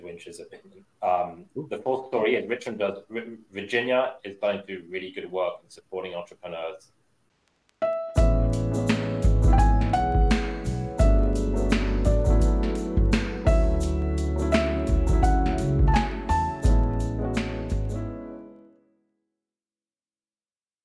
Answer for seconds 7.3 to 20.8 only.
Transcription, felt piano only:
7.82 8.16 E5 medium
8.17 9.57 E5 medium
9.53 9.59 G5 medium
9.58 9.95 G#5 medium
9.93 11.03 F#5 loud
10.99 12.09 E5 medium
12.05 12.72 D5 medium
13.46 14.51 E5 loud
14.52 15.25 E5 medium
15.23 15.90 F#5 medium
15.88 15.94 A5 medium
15.94 16.02 G#5 medium
16.29 18.72 A5 loud

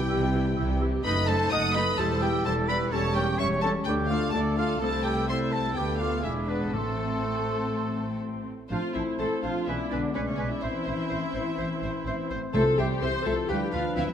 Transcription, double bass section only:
0.10 0.51 C2 medium
0.57 0.98 C2 medium
1.04 1.45 F#1 medium
1.52 1.93 F#1 medium
1.99 2.40 E1 medium
2.45 2.86 E1 medium
2.93 3.34 E1 medium
3.40 3.81 E1 medium
3.87 4.28 D2 medium
4.34 4.75 D2 medium
4.82 5.72 C2 medium
5.76 6.24 D2 soft
6.24 6.73 E1 soft
6.75 8.48 A1 soft
8.71 8.79 A1 soft
8.95 9.03 A1 soft
9.19 9.27 A1 soft
9.43 9.51 A1 soft
9.68 9.76 B1 soft
9.92 10.00 B1 soft
10.16 10.24 B1 soft
10.40 10.48 B1 soft
10.64 10.72 A1 soft
10.87 10.95 A1 soft
11.11 11.19 A1 soft
11.34 11.42 A1 soft
11.58 11.66 A1 soft
11.82 11.90 A1 soft
12.05 12.13 A1 soft
12.31 12.39 A1 soft
12.54 12.62 C2 soft
12.78 12.86 C2 soft
13.01 13.09 C2 soft
13.25 13.33 C2 soft
13.49 13.57 D2 medium
13.73 13.81 D2 medium
13.96 14.04 D2 medium

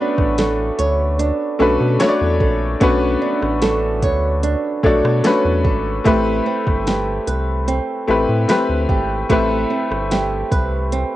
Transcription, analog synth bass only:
0.18 0.71 A1 medium
0.79 1.31 D2 loud
1.60 1.77 B1 loud
1.80 1.98 B2 loud
2.21 2.42 E2 medium
2.40 2.76 A#1 loud
2.81 3.16 B1 loud
3.42 4.04 A1 loud
4.03 4.55 D2 loud
4.84 5.01 B1 loud
5.04 5.22 B2 loud
5.45 5.66 E2 medium
5.65 6.00 G#1 medium
6.06 6.41 A1 loud
6.67 7.19 G1 medium
7.27 7.80 C2 medium
8.08 8.26 A1 loud
8.29 8.46 A2 loud
8.69 8.87 D2 medium
8.89 9.24 G#1 medium
9.30 9.65 A1 loud
9.91 10.43 G1 loud
10.52 11.04 C2 medium

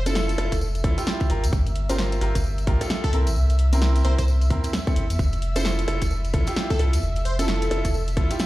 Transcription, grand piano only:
0.06 0.36 E4 medium
0.06 0.36 F4 medium
0.06 0.36 A4 medium
0.38 0.51 E4 medium
0.38 0.51 F4 medium
0.38 0.51 A4 loud
0.84 0.96 E4 medium
0.84 0.96 F4 medium
0.84 0.96 A4 loud
0.98 1.28 E4 medium
0.98 1.28 F4 medium
0.98 1.28 G4 loud
1.30 1.42 F4 medium
1.30 1.42 G4 medium
1.30 1.42 A#4 loud
1.89 2.19 F4 medium
1.89 2.19 G4 medium
1.89 2.19 A#4 medium
2.21 2.34 F4 loud
2.21 2.34 G4 medium
2.21 2.34 A#4 loud
2.67 2.79 F4 medium
2.67 2.79 G4 medium
2.67 2.79 A#4 loud
2.81 3.11 F4 medium
2.81 3.11 G4 medium
2.81 3.11 A4 loud
3.13 3.26 C4 medium
3.13 3.26 E4 medium
3.13 3.26 A#4 medium
3.73 4.02 C4 medium
3.73 4.02 E4 medium
3.73 4.03 A#4 medium
4.05 4.17 C4 medium
4.05 4.17 E4 medium
4.05 4.17 A#4 loud
4.50 4.68 C4 medium
4.50 4.68 E4 medium
4.50 4.68 A#4 medium
4.87 5.03 C4 medium
4.87 5.03 E4 medium
4.87 5.03 A4 medium
5.56 5.86 E4 medium
5.56 5.86 F4 medium
5.56 5.86 A4 medium
5.88 6.00 E4 loud
5.88 6.00 F4 medium
5.88 6.00 A4 loud
6.34 6.45 E4 medium
6.34 6.45 F4 medium
6.34 6.45 A4 loud
6.47 6.77 E4 medium
6.47 6.77 F4 medium
6.47 6.77 G4 loud
6.80 6.92 E4 medium
6.80 6.92 F4 medium
6.80 6.92 A4 loud
7.39 7.69 E4 medium
7.39 7.69 F4 medium
7.39 7.69 A4 medium
7.71 7.84 E4 loud
7.71 7.84 F4 medium
7.71 7.84 A4 loud
8.17 8.29 E4 medium
8.17 8.29 F4 medium
8.17 8.29 A4 loud
8.31 8.46 E4 medium
8.31 8.46 F4 medium
8.31 8.46 G4 loud

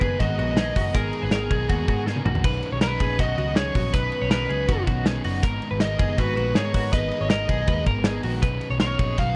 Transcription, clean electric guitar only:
0.01 0.19 G#4 medium
0.20 0.37 F#4 medium
0.39 0.56 F#4 medium
0.57 0.75 G#4 medium
0.76 0.94 F#4 medium
0.94 1.22 A#4 loud
1.22 1.32 B4 medium
1.32 1.51 A#4 medium
1.50 1.69 G#4 medium
1.69 1.87 F#4 medium
1.88 2.06 F#4 medium
2.06 2.25 G#4 medium
2.25 2.44 F#4 medium
2.44 2.71 B4 loud
2.72 2.81 C#5 medium
2.81 3.00 A#4 loud
3.00 3.19 G#4 medium
3.19 3.37 F#4 medium
3.38 3.56 F#4 medium
3.57 3.75 G#4 medium
3.75 3.94 F#4 medium
3.94 4.20 B4 loud
4.22 4.31 C#5 medium
4.31 4.50 A#4 medium
4.49 4.68 G#4 medium
4.68 4.86 F#4 medium
4.87 5.06 F#4 medium
5.06 5.24 G#4 medium
5.25 5.43 F#4 medium
5.43 5.70 A#4 loud
5.71 5.80 B4 medium
5.80 5.99 A#4 loud
5.99 6.18 G#4 medium
6.18 6.36 F#4 medium
6.37 6.55 F#4 medium
6.55 6.74 G#4 medium
6.74 6.93 F#4 medium
6.93 7.19 B4 loud
7.21 7.30 C#5 medium
7.31 7.49 A#4 medium
7.49 7.68 G#4 medium
7.68 7.86 B4 medium
7.87 8.06 A#4 medium
8.05 8.24 G#4 medium
8.24 8.43 F#4 medium
8.42 8.69 B4 loud
8.71 8.80 C#5 medium
8.80 8.99 A#4 medium
8.99 9.17 G#4 medium
9.17 9.35 F#4 medium

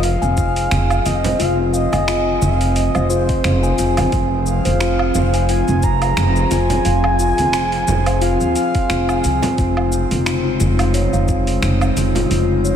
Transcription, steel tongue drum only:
0.03 0.21 F5 medium
0.22 0.36 G#5 medium
0.37 1.04 F4 medium
1.24 1.33 C5 medium
1.39 1.58 F4 loud
1.74 1.92 F5 medium
1.93 2.06 G#5 loud
2.08 2.75 F4 medium
2.95 3.04 C5 medium
3.10 3.28 F4 medium
3.44 3.62 F5 medium
3.63 3.77 G#5 medium
3.78 4.45 F4 medium
4.65 4.74 C5 loud
4.81 4.99 F4 loud
5.15 5.33 F5 medium
5.34 5.47 G#5 loud
5.49 6.16 F4 medium
6.36 6.45 C5 medium
6.51 6.69 F4 medium
6.85 7.03 F5 medium
7.04 7.18 G#5 loud
7.19 7.86 F4 medium
8.07 8.15 C5 loud
8.22 8.40 F4 loud
8.56 8.74 G#5 medium
8.90 9.08 F4 medium
9.08 9.22 G#5 medium
9.42 9.56 F4 medium
9.57 10.24 F4 medium
10.45 10.59 F4 medium
10.60 10.78 F4 medium
10.94 11.12 C#5 medium
11.13 11.27 F5 loud
11.28 11.95 F4 medium
12.15 12.29 F4 medium
12.30 12.48 F4 loud
12.64 12.76 C#5 medium

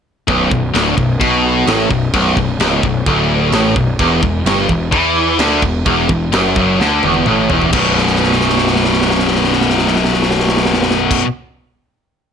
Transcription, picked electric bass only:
0.28 0.50 B0 loud
0.52 0.73 B0 medium
0.74 0.96 D1 medium
0.97 1.19 B0 medium
1.21 1.64 B1 medium
1.67 1.89 A1 loud
1.90 2.12 B0 medium
2.14 2.35 B0 medium
2.37 2.58 B0 medium
2.59 2.81 C#1 loud
2.83 3.05 B0 medium
3.06 3.49 D1 medium
3.52 3.74 A1 loud
3.76 3.97 B0 medium
3.99 4.21 E1 medium
4.23 4.44 E1 medium
4.45 4.67 G1 medium
4.69 4.91 E1 medium
4.92 5.36 E2 medium
5.39 5.61 D2 loud
5.63 5.84 E1 medium
5.86 6.08 E1 loud
6.10 6.31 E1 medium
6.33 6.55 F#1 medium
6.56 6.78 F#1 medium
6.79 7.01 D2 medium
7.03 7.25 E1 loud
7.26 7.48 A1 loud
7.49 7.72 E1 medium
7.74 11.15 B0 medium

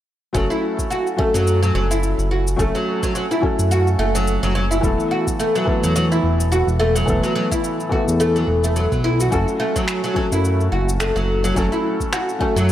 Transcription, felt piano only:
0.33 1.15 F#3 medium
0.33 1.15 A3 medium
0.33 1.16 C#4 medium
0.33 1.17 F#4 medium
0.37 1.17 A4 medium
1.16 2.55 F#3 medium
1.16 2.56 A3 medium
1.16 2.56 C#4 medium
1.16 2.57 F#4 medium
1.16 2.57 A4 medium
2.56 3.39 F#3 medium
2.56 3.39 A3 medium
2.56 3.40 C#4 medium
2.56 3.40 F#4 medium
2.56 3.41 A4 medium
3.40 4.79 F#3 medium
3.40 4.80 A3 medium
3.40 4.80 C#4 medium
3.40 4.81 F#4 medium
3.44 4.81 A4 medium
4.81 5.63 E3 medium
4.81 5.64 A3 medium
4.81 5.64 B3 medium
4.81 5.65 E4 medium
4.81 5.65 A4 medium
5.65 7.03 E3 medium
5.65 7.04 A3 medium
5.65 7.04 B3 medium
5.65 7.05 E4 medium
5.65 7.05 A4 medium
7.06 7.88 E3 medium
7.06 7.88 A3 medium
7.06 7.89 B3 medium
7.06 7.89 E4 medium
7.10 7.90 A4 loud
7.89 9.28 E3 medium
7.89 9.28 A3 medium
7.89 9.29 B3 medium
7.89 9.29 E4 medium
7.93 9.30 A4 medium
9.30 10.12 F#3 medium
9.30 10.13 A3 medium
9.30 10.13 C#4 medium
9.30 10.14 F#4 medium
9.30 10.14 A4 loud
10.14 11.52 F#3 medium
10.14 11.53 A3 medium
10.14 11.53 C#4 medium
10.14 11.54 F#4 medium
10.18 11.54 A4 medium
11.54 12.37 F#3 medium
11.54 12.37 A3 medium
11.54 12.38 C#4 medium
11.54 12.38 F#4 medium
11.58 12.39 A4 loud
12.39 12.72 F#3 medium
12.39 12.72 A3 medium
12.39 12.72 C#4 medium
12.39 12.72 F#4 medium
12.39 12.72 A4 medium

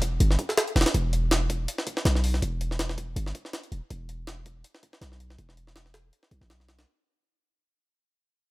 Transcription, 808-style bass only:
0.00 0.19 E1 medium
0.20 0.37 G1 loud
0.76 0.85 E1 medium
0.94 1.67 E1 loud
2.05 2.41 B1 loud
2.42 3.15 E1 loud
3.16 3.33 G1 loud
3.72 3.81 E1 medium
3.91 4.63 E1 loud
5.01 5.37 B1 loud
5.39 6.11 E1 loud
6.31 6.40 B1 medium
6.41 6.51 A1 medium
6.49 6.85 B1 medium

